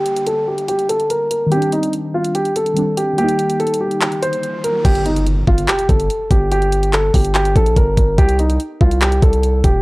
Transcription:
0.00 1.45 D3 medium
0.00 1.47 G3 medium
0.00 1.49 A#3 medium
0.00 1.50 D4 medium
0.00 0.24 G4 medium
0.00 downlifter medium
0.06 closed hi-hat medium
0.16 closed hi-hat medium
0.26 0.44 A4 medium
0.26 closed hi-hat medium
0.48 0.65 G4 medium
0.58 closed hi-hat medium
0.68 0.86 G4 medium
0.68 closed hi-hat medium
0.79 closed hi-hat medium
0.89 1.07 A4 medium
0.89 closed hi-hat medium
1.00 closed hi-hat medium
1.10 1.28 A#4 medium
1.10 closed hi-hat medium
1.31 1.49 A#4 medium
1.31 closed hi-hat medium
1.46 2.71 D#3 medium
1.46 2.73 G3 medium
1.52 2.75 C4 medium
1.52 1.69 G4 loud
1.52 closed hi-hat medium
1.57 2.77 D4 medium
1.62 closed hi-hat medium
1.72 1.90 D#4 medium
1.72 closed hi-hat medium
1.83 closed hi-hat medium
1.93 closed hi-hat medium
2.14 2.32 F4 medium
2.24 closed hi-hat medium
2.35 2.53 G4 medium
2.35 closed hi-hat medium
2.45 closed hi-hat medium
2.56 2.95 A4 medium
2.56 closed hi-hat medium
2.66 closed hi-hat medium
2.74 3.12 D#3 soft
2.74 3.15 G3 soft
2.74 3.19 C4 soft
2.74 closed hi-hat medium
2.79 3.19 D4 medium
2.97 3.15 G4 medium
2.97 closed hi-hat medium
3.13 4.79 D#3 medium
3.13 4.81 G3 medium
3.18 4.82 A#3 medium
3.18 3.57 G4 loud
3.18 closed hi-hat medium
3.18 riser medium
3.24 4.84 D#4 medium
3.29 closed hi-hat medium
3.39 closed hi-hat medium
3.50 closed hi-hat medium
3.60 3.78 A4 medium
3.60 closed hi-hat soft
3.67 closed hi-hat medium
3.74 closed hi-hat medium
3.81 3.99 G4 medium
3.91 closed hi-hat medium
4.01 4.19 G4 medium
4.01 clap loud
4.01 closed hi-hat medium
4.12 closed hi-hat medium
4.22 4.62 C5 medium
4.22 closed hi-hat medium
4.33 closed hi-hat medium
4.43 closed hi-hat medium
4.64 4.82 A#4 medium
4.64 closed hi-hat medium
4.85 5.45 G1 loud
4.85 5.03 G4 medium
4.85 kick loud
4.85 closed hi-hat medium
4.85 crash medium
4.85 impact medium
4.95 closed hi-hat medium
5.06 5.24 D#4 medium
5.06 closed hi-hat medium
5.16 closed hi-hat medium
5.27 closed hi-hat medium
5.47 5.67 G1 loud
5.47 5.65 F4 medium
5.47 kick medium
5.58 closed hi-hat medium
5.68 5.86 G4 medium
5.68 clap loud
5.68 closed hi-hat medium
5.79 closed hi-hat medium
5.89 6.09 G1 loud
5.89 6.28 A4 medium
5.89 kick loud
5.89 closed hi-hat medium
6.00 closed hi-hat medium
6.10 closed hi-hat medium
6.31 7.11 G1 loud
6.31 6.49 G4 medium
6.31 kick medium
6.31 closed hi-hat medium
6.52 6.91 G4 loud
6.52 closed hi-hat medium
6.62 closed hi-hat medium
6.72 closed hi-hat medium
6.83 closed hi-hat medium
6.93 7.11 A4 medium
6.93 clap loud
6.93 closed hi-hat medium
7.14 7.54 G1 loud
7.14 7.32 G4 medium
7.14 kick medium
7.14 open hi-hat medium
7.25 closed hi-hat medium
7.35 7.53 G4 medium
7.35 clap loud
7.35 closed hi-hat medium
7.45 closed hi-hat medium
7.56 7.76 A#1 loud
7.56 7.74 A4 loud
7.56 kick loud
7.56 closed hi-hat medium
7.66 closed hi-hat medium
7.76 7.97 G1 loud
7.76 7.94 A#4 medium
7.76 kick loud
7.76 closed hi-hat medium
7.97 8.17 G1 loud
7.97 8.15 A#4 medium
7.97 kick medium
7.97 closed hi-hat medium
8.18 8.58 C2 loud
8.18 8.36 G4 loud
8.18 kick loud
8.18 closed hi-hat medium
8.29 closed hi-hat medium
8.39 8.57 D#4 medium
8.39 closed hi-hat medium
8.50 closed hi-hat medium
8.60 closed hi-hat medium
8.81 9.21 C2 loud
8.81 8.99 F4 medium
8.81 kick medium
8.91 closed hi-hat medium
9.02 9.19 G4 medium
9.02 clap loud
9.02 closed hi-hat medium
9.12 closed hi-hat medium
9.22 9.62 C2 loud
9.22 9.62 A4 medium
9.22 kick loud
9.22 closed hi-hat medium
9.33 closed hi-hat medium
9.43 closed hi-hat medium
9.64 9.81 D#1 loud
9.64 9.81 G4 medium
9.64 kick loud
9.64 closed hi-hat medium

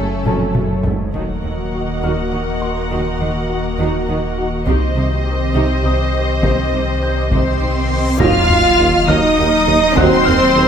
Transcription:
0.00 1.13 F#1 medium
0.00 1.11 F#3 medium
0.00 0.81 A3 medium
0.00 1.11 A3 medium
0.00 0.71 C#4 medium
0.00 0.85 A4 medium
0.00 1.11 A4 medium
0.00 1.15 C#5 medium
0.00 0.51 F5 medium
0.25 0.34 F#1 medium
0.25 0.38 F#1 soft
0.25 0.53 F2 soft
0.25 0.53 F#3 soft
0.25 0.53 C#4 medium
0.25 1.10 A4 soft
0.25 1.11 A5 soft
0.25 taiko mid medium
0.55 0.63 F#1 soft
0.55 0.67 F#1 soft
0.55 0.85 F#2 soft
0.55 0.64 C#3 soft
0.55 0.64 F#3 soft
0.55 taiko mid medium
0.84 0.93 F#1 soft
0.84 0.97 F#1 soft
0.84 1.14 G#2 soft
0.84 0.93 C#3 soft
0.84 0.93 A3 soft
0.84 taiko low medium
1.13 4.69 D#1 medium
1.13 1.22 D#2 soft
1.13 4.63 D#3 medium
1.13 1.23 D#3 soft
1.13 4.63 A#3 soft
1.13 1.42 D#4 soft
1.13 4.63 F#4 medium
1.13 1.42 F#4 soft
1.13 4.63 A#4 soft
1.13 4.63 D#5 medium
1.13 4.63 F#5 soft
1.13 taiko soft
1.13 impact soft
1.43 1.51 D#2 soft
1.43 1.52 D#3 soft
1.43 1.52 D#4 soft
1.73 1.83 D#3 soft
1.73 1.83 F#4 soft
2.02 2.10 D#2 soft
2.02 2.10 D#3 soft
2.02 2.30 D#4 soft
2.02 2.30 F#4 soft
2.02 3.76 F6 soft
2.32 2.40 D#2 soft
2.32 2.40 D#3 soft
2.32 2.40 D#4 soft
2.61 2.71 D#3 soft
2.61 2.71 F#4 soft
2.61 4.34 C6 soft
2.91 2.99 D#2 soft
2.91 2.99 D#3 medium
2.91 3.18 D#4 soft
2.91 3.18 F#4 soft
3.20 3.28 D#2 soft
3.20 3.28 D#3 soft
3.20 3.29 D#4 soft
3.48 3.59 D#3 soft
3.48 3.59 F#4 soft
3.79 3.87 D#2 medium
3.79 3.87 D#3 medium
3.79 4.07 D#4 soft
3.79 4.06 F#4 medium
4.08 4.16 D#2 soft
4.08 4.16 D#3 soft
4.08 4.17 D#4 soft
4.37 4.48 D#3 medium
4.37 4.48 F#4 medium
4.67 4.75 C2 medium
4.67 8.19 C2 medium
4.67 4.75 C3 medium
4.67 8.16 D#3 medium
4.67 8.20 C4 medium
4.67 4.94 D#4 medium
4.67 4.94 G4 medium
4.67 8.20 G4 medium
4.67 7.28 C5 medium
4.67 8.16 D#5 medium
4.67 7.28 D#5 medium
4.67 taiko medium
4.96 5.04 C2 soft
4.96 5.04 C3 soft
4.96 5.04 D#4 soft
5.24 5.35 D#3 medium
5.24 5.35 G4 medium
5.55 5.63 C2 medium
5.55 5.63 C3 medium
5.55 5.82 D#4 medium
5.55 5.82 G4 medium
5.84 5.92 C2 soft
5.84 5.92 C3 soft
5.84 5.92 D#4 soft
5.84 7.58 D#6 soft
6.13 6.24 D#3 soft
6.13 6.24 G4 soft
6.42 6.51 C2 soft
6.42 6.51 C3 soft
6.42 6.70 D#4 soft
6.42 6.70 G4 soft
6.42 taiko medium
6.42 reverse cymbal soft
6.72 6.81 C2 soft
6.72 6.81 C3 soft
6.72 6.80 D#4 soft
7.02 7.13 D#3 soft
7.02 7.12 G4 soft
7.02 8.16 G6 soft
7.31 7.40 C2 soft
7.31 7.39 C3 medium
7.31 8.16 C4 medium
7.31 7.59 D#4 soft
7.31 7.59 G4 soft
7.31 8.16 C5 medium
7.31 8.16 C6 medium
7.31 taiko medium
7.61 7.69 C2 soft
7.61 7.69 C3 soft
7.61 7.69 D#4 soft
7.89 8.00 D#3 soft
7.89 8.00 G4 soft
8.19 10.67 D#1 medium
8.19 8.32 D#2 medium
8.19 8.28 D#2 medium
8.19 10.67 D#3 medium
8.19 8.47 F#3 medium
8.19 10.67 F#3 medium
8.19 10.67 A#3 medium
8.19 8.47 D#4 medium
8.19 9.08 F4 loud
8.19 9.08 F4 medium
8.19 10.67 D#5 medium
8.19 9.08 F5 loud
8.19 9.07 F6 loud
8.19 9.93 A#6 medium
8.19 taiko loud
8.19 sub drop medium
8.49 8.58 D#2 medium
8.49 8.62 D#2 medium
8.49 8.57 D#3 medium
8.49 8.58 F#3 medium
8.49 taiko low-mid medium
8.79 8.87 D#2 medium
8.79 8.91 D#2 medium
8.79 8.87 D#3 medium
8.79 8.87 A#3 medium
9.08 9.16 D#2 medium
9.08 9.20 D#2 medium
9.08 9.36 F#3 medium
9.08 9.96 D#4 medium
9.08 9.95 D#4 medium
9.08 9.36 D#4 medium
9.08 9.95 D#5 medium
9.08 9.96 D#6 loud
9.08 10.24 F6 medium
9.08 taiko medium
9.38 9.50 D#2 medium
9.38 9.46 D#2 medium
9.38 9.46 D#3 medium
9.38 9.47 F#3 medium
9.67 9.79 D#2 medium
9.67 9.75 D#2 medium
9.67 9.76 D#3 medium
9.67 9.76 A#3 medium
9.96 10.04 D#2 loud
9.96 10.09 D#2 loud
9.96 10.24 F#3 medium
9.96 10.67 C4 loud
9.96 10.24 D#4 loud
9.96 10.67 C5 loud
9.96 10.67 F#5 medium
9.96 10.67 C6 loud
9.96 10.67 F#6 medium
9.96 taiko loud
10.25 10.34 D#2 medium
10.25 10.38 D#2 medium
10.25 10.35 D#3 medium
10.25 10.35 F#3 medium
10.25 10.67 F6 medium
10.25 taiko low-mid medium
10.55 10.63 D#2 medium
10.55 10.67 D#2 medium
10.55 10.65 D#3 medium
10.55 10.65 A#3 medium

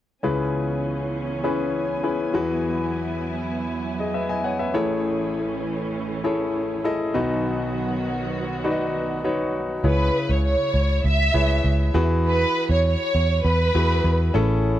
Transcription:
0.23 2.30 C#2 soft
0.23 2.30 C#3 medium
0.23 2.32 E3 medium
0.23 1.23 C#4 medium
0.23 2.32 C#4 medium
0.23 1.23 E4 medium
0.23 1.23 G#4 medium
0.23 1.24 B4 medium
0.23 7.11 G#5 medium
1.44 1.94 C#4 medium
1.44 1.94 E4 medium
1.44 1.94 G#4 medium
1.44 1.94 B4 medium
2.03 2.34 C#4 soft
2.03 2.32 E4 medium
2.03 2.32 G#4 soft
2.03 2.33 B4 medium
2.34 4.70 E2 medium
2.34 4.70 E3 medium
2.34 4.72 F#3 medium
2.34 3.33 E4 medium
2.34 4.72 E4 medium
2.34 3.34 F#4 medium
2.34 3.34 G#4 medium
2.34 3.34 B4 medium
4.00 4.14 G#4 soft
4.00 4.14 D#5 soft
4.14 4.29 B4 soft
4.14 4.28 E5 soft
4.29 4.44 D#5 soft
4.29 4.44 G#5 medium
4.44 4.59 C#5 soft
4.44 4.58 F#5 soft
4.59 4.88 B4 soft
4.59 4.88 E5 medium
4.74 7.11 A1 medium
4.74 7.11 A2 medium
4.74 7.13 E3 medium
4.74 7.13 A3 medium
4.74 7.13 C#4 medium
4.74 5.74 E4 medium
4.74 5.74 G#4 medium
4.74 5.74 A4 medium
4.74 5.74 C#5 medium
6.24 6.74 E4 medium
6.24 6.74 G#4 medium
6.24 6.74 A4 medium
6.24 6.74 C#5 medium
6.84 7.14 E4 medium
6.84 7.15 G#4 medium
6.84 7.15 A4 medium
6.84 7.14 D#5 medium
7.14 9.51 B1 medium
7.14 9.51 B2 medium
7.14 9.82 D#3 medium
7.14 9.83 F#3 medium
7.14 9.83 B3 medium
7.14 8.14 D#4 medium
7.14 8.14 F#4 medium
7.14 9.83 F#4 medium
7.14 8.14 B4 medium
7.14 8.15 D#5 medium
8.64 9.14 D#4 medium
8.64 9.14 F#4 medium
8.64 9.15 B4 medium
8.64 8.71 D5 soft
8.71 9.18 D#5 medium
9.24 9.74 D#4 medium
9.24 9.74 F#4 medium
9.24 9.75 B4 medium
9.24 9.75 C#5 medium
9.84 10.09 C#2 medium
9.84 10.71 C#3 soft
9.84 10.84 E4 medium
9.84 10.84 G#4 soft
9.84 10.84 B4 soft
9.84 10.27 B4 medium
9.84 10.84 C#5 medium
10.30 10.54 C#2 medium
10.30 10.45 C#5 medium
10.46 11.01 C#5 medium
10.74 10.99 C#2 medium
11.04 11.29 C#2 medium
11.04 11.95 E5 loud
11.34 11.59 C#2 medium
11.34 11.93 E4 soft
11.34 11.93 G#4 medium
11.34 11.93 B4 medium
11.34 11.95 C#5 medium
11.64 11.89 C#2 medium
11.94 12.44 E2 medium
11.94 12.81 E3 medium
11.94 12.94 E4 medium
11.94 12.94 F#4 medium
11.94 12.94 G#4 medium
11.94 12.95 B4 medium
12.26 12.68 B4 medium
12.70 12.94 E2 medium
12.70 12.85 C#5 medium
12.86 13.42 C#5 medium
13.15 13.39 E2 medium
13.45 13.69 E2 medium
13.45 14.36 B4 medium
13.75 14.00 E2 medium
13.75 14.33 E4 medium
13.75 14.35 F#4 medium
13.75 14.33 G#4 soft
13.75 14.35 B4 medium
14.04 14.29 E2 medium
14.34 14.79 A1 medium
14.34 14.79 A2 medium
14.34 14.79 C#4 medium
14.34 14.79 E4 medium
14.34 14.79 G#4 medium
14.34 14.79 A4 medium

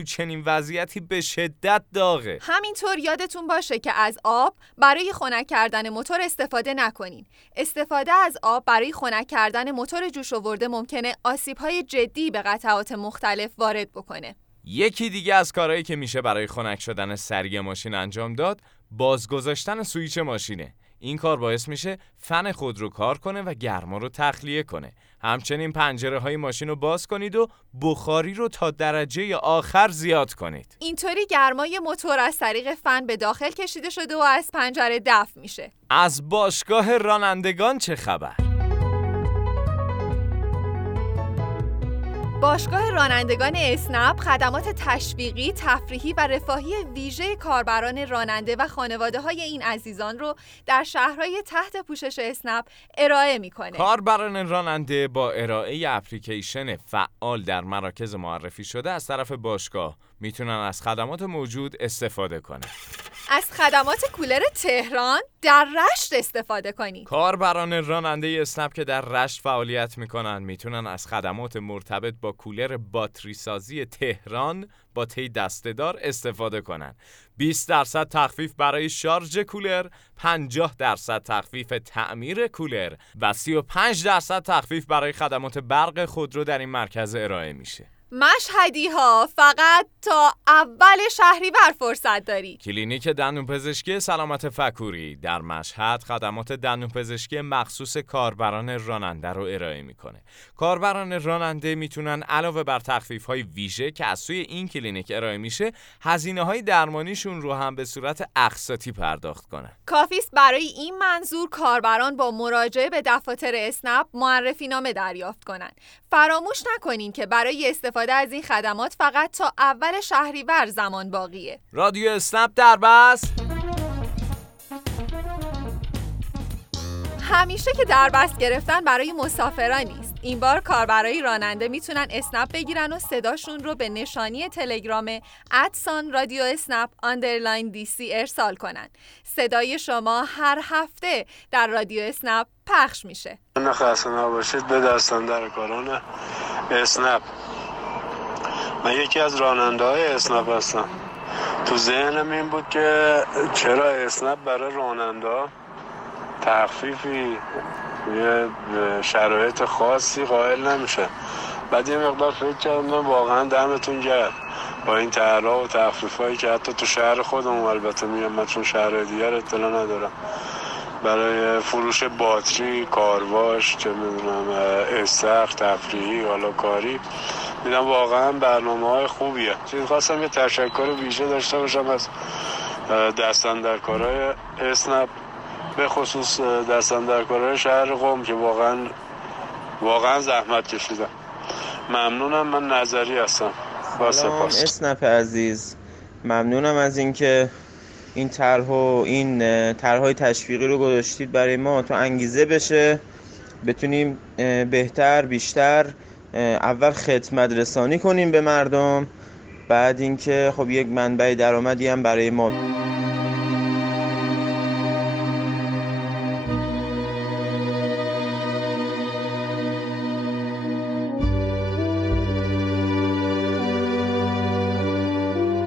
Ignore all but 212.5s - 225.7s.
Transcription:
212.50 216.44 C3 soft
212.50 216.44 C4 soft
212.50 216.44 D#4 soft
212.50 216.44 G4 soft
212.50 216.44 D#5 soft
216.48 217.03 B1 soft
216.48 220.99 B2 soft
216.48 220.99 D#4 soft
216.48 220.99 B4 soft
216.48 220.99 D#5 soft
220.63 221.05 D#4 soft
221.08 221.23 C#4 soft
221.21 221.78 G1 soft
221.21 225.66 G2 soft
221.21 221.81 D4 soft
221.21 225.66 G4 soft
221.21 225.66 B4 soft
221.21 225.66 D5 soft
221.21 taiko soft
221.78 222.24 E4 soft
222.11 taiko soft
222.26 222.40 D4 soft
222.43 223.57 D4 medium
223.58 224.75 B3 medium
224.78 225.35 D4 medium
225.34 225.66 F4 medium

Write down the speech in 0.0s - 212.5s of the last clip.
چنین وضعیتی به شدت داغه. همینطور یادتون باشه که از آب برای خنک کردن موتور استفاده نکنین. استفاده از آب برای خنک کردن موتور جوش آورده ممکنه آسیب‌های جدی به قطعات مختلف وارد بکنه. یکی دیگه از کارهایی که میشه برای خنک شدن سری ماشین انجام داد بازگذاشتن سویچ ماشینه. این کار باعث میشه فن خود رو کار کنه و گرما رو تخلیه کنه. همچنین پنجره های ماشین رو باز کنید و بخاری رو تا درجه آخر زیاد کنید. اینطوری گرمای موتور از طریق فن به داخل کشیده شده و از پنجره دفع میشه. از باشگاه رانندگان چه خبر؟ باشگاه رانندگان اسنپ خدمات تشویقی، تفریحی و رفاهی ویژه کاربران راننده و خانواده های این عزیزان رو در شهرهای تحت پوشش اسنپ ارائه می‌کنه. کاربران راننده با ارائه اپلیکیشن فعال در مراکز معرفی شده از طرف باشگاه می‌تونن از خدمات موجود استفاده کنند. از خدمات کولر تهران در رشت استفاده کنید. کاربران راننده اسنپ که در رشت فعالیت می‌کنن می‌تونن از خدمات مرتبط با کولر باتری سازی تهران با تی دستهدار استفاده کنند. 20 درصد تخفیف برای شارژ کولر، 50 درصد تخفیف تعمیر کولر و 35 درصد تخفیف برای خدمات برق خودرو در این مرکز ارائه میشه. مشهدی ها فقط تا اول شهریور فرصت دارید کلینیک دندون پزشکی سلامت فکوری در مشهد خدمات دندون پزشکی مخصوص کاربران راننده رو ارائه می‌کنه. کاربران راننده می‌تونن علاوه بر تخفیف های ویژه که از سوی این کلینیک ارائه میشه هزینه های درمانیشون رو هم به صورت اقساطی پرداخت کنن. کافیست برای این منظور کاربران با مراجعه به دفاتر اسنپ معرفی نامه دریافت کنند فراموش نکنین که برای استفاده از این خدمات فقط تا اول شهریور زمان باقیه. رادیو اسنپ در بس. همیشه که در بست گرفتن برای مسافران نیست. این بار کاربرای راننده می‌تونن اسنپ بگیرن و صداشون رو به نشانی تلگرام at sign رادیو اسنپ underline DC ارسال کنن. صدای شما هر هفته در رادیو اسنپ پخش میشه. نه خسته نباشید به دست اندرکاران اسنپ. من یکی از راننده های اسنپ هستم. تو ذهنم این بود که چرا اسنپ برای راننده تخفیفی یه شرایط خاصی قائل نمیشه. بعد یه مقدار فکر کردم واقعا دمتون گرد با این تحرا و تخفیف هایی که حتی تو شهر خودم البته میگم من چون شهر دیگر اطلاع ندارم. برای فروش باتری کارواش چه می‌دونم استخ تفریحی حالا کاری. میدم واقعا برنامه های خوبیه. چیز خواستم یه تشکر ویژه داشته باشم از دستن در کارهای اسنپ به خصوص دستن در کارهای شهر قوم که واقعا واقعا زحمت کشیدم ممنونم من نظری هستم. با سپاس. اسنپ عزیز. ممنونم از اینکه این طرح و این طرحهای تشویقی رو گذاشتید برای ما تا انگیزه بشه. بتونیم بهتر بیشتر اول خدمت رسانی کنیم به مردم بعد اینکه خب یک منبع درآمدی هم برای ما